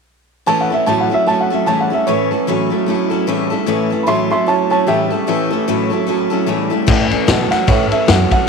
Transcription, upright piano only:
0.47 0.60 A5 loud
0.61 0.74 F#5 medium
0.74 0.87 E5 medium
0.87 1.00 A5 medium
1.00 1.14 F#5 medium
1.14 1.27 E5 medium
1.28 1.40 A5 medium
1.41 1.54 F#5 medium
1.54 1.67 E5 medium
1.67 1.80 A5 medium
1.80 1.94 F#5 medium
1.94 2.07 E5 medium
2.07 2.85 C#5 medium
4.03 4.29 E5 medium
4.03 4.06 B5 medium
4.08 4.30 C6 medium
4.31 4.47 E5 medium
4.31 4.48 C6 medium
4.47 4.69 C#5 medium
4.47 4.70 A5 medium
4.71 4.86 C#5 medium
4.71 4.87 A5 medium
4.87 5.64 G4 medium
4.87 5.66 E5 loud
7.51 7.67 F#5 medium
7.68 7.91 C#5 medium
7.92 8.08 E5 medium
8.09 8.31 F#5 medium
8.32 8.48 F#5 medium

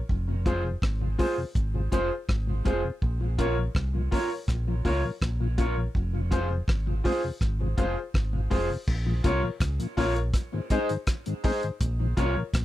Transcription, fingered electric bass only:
0.10 0.74 F1 loud
0.83 1.15 G#1 medium
1.56 1.88 G#1 medium
1.93 2.09 F1 medium
2.29 2.61 G#1 medium
2.67 2.83 F1 medium
3.03 3.67 A#1 loud
3.76 4.08 C2 medium
4.49 4.81 A#1 loud
4.86 5.02 C#2 medium
5.22 5.87 A#1 medium
5.96 6.60 F1 loud
6.68 7.01 G#1 medium
7.41 7.74 G#1 loud
7.78 7.95 F1 medium
8.15 8.47 G#1 medium
8.52 8.68 F1 medium
8.88 9.20 A#1 loud
9.25 9.42 C2 loud
9.61 9.78 C#2 loud
9.98 10.30 A#1 medium
11.81 12.13 A#1 loud
12.18 12.34 C2 loud
12.54 12.65 A#1 medium

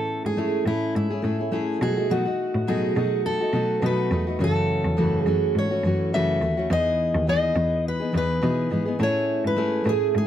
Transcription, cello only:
0.00 0.16 A2 medium
0.25 0.48 G#2 medium
0.66 0.89 A2 medium
0.95 1.19 G#2 medium
1.24 1.71 A2 medium
1.81 2.41 B2 medium
2.55 2.78 A2 medium
2.96 3.33 B2 medium
3.53 3.77 B2 medium
3.82 4.06 B2 medium
4.11 4.35 E2 medium
4.39 4.76 F#2 medium
4.85 5.08 E2 medium
5.26 5.50 F#2 medium
5.56 5.83 G#2 medium
5.83 6.31 F#2 medium
6.41 6.65 D#2 medium
6.70 7.06 E2 medium
7.15 7.38 D#2 medium
7.56 7.93 E2 medium
8.14 8.38 E2 medium
8.43 8.71 B2 medium
8.72 8.95 G#2 medium
9.00 9.36 A2 medium
9.44 9.68 G#2 medium
9.86 10.09 A2 medium
10.15 10.27 G#2 medium

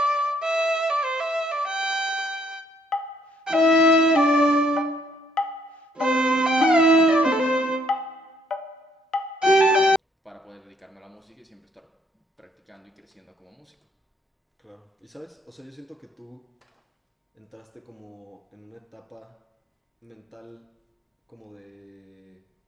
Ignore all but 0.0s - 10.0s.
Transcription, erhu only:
0.00 0.28 D5 medium
0.43 0.91 E5 medium
0.89 1.05 D5 medium
1.04 1.21 C5 medium
1.20 1.53 E5 medium
1.51 1.66 D5 medium
1.67 2.56 G5 medium
3.47 3.54 G5 medium
3.53 4.18 E5 medium
4.16 4.77 D5 medium
6.00 6.48 C5 medium
6.46 6.64 G5 medium
6.63 7.10 E5 medium
7.08 7.24 D5 medium
7.24 7.33 C5 medium
7.32 7.41 A4 medium
7.39 7.73 C5 medium
9.43 9.62 G5 medium
9.61 9.76 A5 medium
9.74 9.96 G5 medium

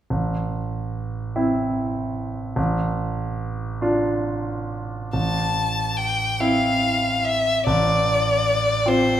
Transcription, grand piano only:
0.10 2.53 A1 soft
1.36 2.53 C4 soft
1.36 2.53 E4 soft
2.56 5.10 A1 soft
3.81 5.10 D4 soft
3.81 5.10 F4 soft
5.13 7.61 A1 soft
6.40 7.62 C4 soft
6.40 7.62 E4 soft
7.67 9.19 A1 soft
8.86 9.19 C4 soft
8.86 9.19 F4 soft

